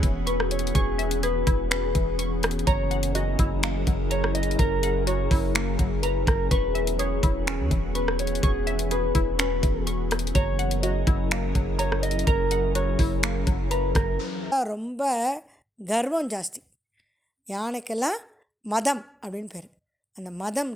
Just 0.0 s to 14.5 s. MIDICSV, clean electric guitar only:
0, 0, Header, 1, 2, 480
1, 0, Start_track
1, 0, Tempo, 480000
1, 751, Time_signature, 4, 2, 24, 8
1, 14516, End_track
2, 0, Start_track
2, 0, Title_t, "Clean electric guitar"
2, 0, Program_c, 0, 27
2, 0, Note_on_c, 0, 73, 90
2, 230, Note_off_c, 0, 73, 0
2, 270, Note_on_c, 0, 71, 79
2, 499, Note_off_c, 0, 71, 0
2, 513, Note_on_c, 0, 73, 80
2, 740, Note_off_c, 0, 73, 0
2, 744, Note_on_c, 0, 68, 102
2, 1198, Note_off_c, 0, 68, 0
2, 1234, Note_on_c, 0, 71, 85
2, 1684, Note_off_c, 0, 71, 0
2, 1707, Note_on_c, 0, 71, 92
2, 2160, Note_off_c, 0, 71, 0
2, 2668, Note_on_c, 0, 73, 109
2, 3120, Note_off_c, 0, 73, 0
2, 3149, Note_on_c, 0, 75, 80
2, 4070, Note_off_c, 0, 75, 0
2, 4116, Note_on_c, 0, 73, 86
2, 4341, Note_off_c, 0, 73, 0
2, 4347, Note_on_c, 0, 75, 85
2, 4577, Note_off_c, 0, 75, 0
2, 4590, Note_on_c, 0, 70, 97
2, 5042, Note_off_c, 0, 70, 0
2, 5071, Note_on_c, 0, 73, 85
2, 5522, Note_off_c, 0, 73, 0
2, 6026, Note_on_c, 0, 71, 75
2, 6256, Note_off_c, 0, 71, 0
2, 6265, Note_on_c, 0, 70, 73
2, 6496, Note_off_c, 0, 70, 0
2, 6509, Note_on_c, 0, 71, 103
2, 6961, Note_off_c, 0, 71, 0
2, 6988, Note_on_c, 0, 73, 87
2, 7910, Note_off_c, 0, 73, 0
2, 7952, Note_on_c, 0, 71, 78
2, 8179, Note_off_c, 0, 71, 0
2, 8196, Note_on_c, 0, 73, 77
2, 8421, Note_off_c, 0, 73, 0
2, 8424, Note_on_c, 0, 68, 101
2, 8878, Note_off_c, 0, 68, 0
2, 8917, Note_on_c, 0, 71, 85
2, 9365, Note_off_c, 0, 71, 0
2, 9389, Note_on_c, 0, 71, 89
2, 9841, Note_off_c, 0, 71, 0
2, 10348, Note_on_c, 0, 73, 108
2, 10801, Note_off_c, 0, 73, 0
2, 10831, Note_on_c, 0, 75, 78
2, 11751, Note_off_c, 0, 75, 0
2, 11794, Note_on_c, 0, 73, 85
2, 12020, Note_off_c, 0, 73, 0
2, 12027, Note_on_c, 0, 75, 90
2, 12257, Note_off_c, 0, 75, 0
2, 12268, Note_on_c, 0, 70, 98
2, 12721, Note_off_c, 0, 70, 0
2, 12754, Note_on_c, 0, 73, 81
2, 13204, Note_off_c, 0, 73, 0
2, 13708, Note_on_c, 0, 71, 77
2, 13937, Note_off_c, 0, 71, 0
2, 13946, Note_on_c, 0, 70, 76
2, 14176, Note_off_c, 0, 70, 0
2, 14516, End_track
0, 0, End_of_file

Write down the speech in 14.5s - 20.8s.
தான் ரொம்ப கர்வம் ஜாஸ்தி. யானைக்கெல்லாம் மதம் அப்படின்னு பேர். அந்த மதம்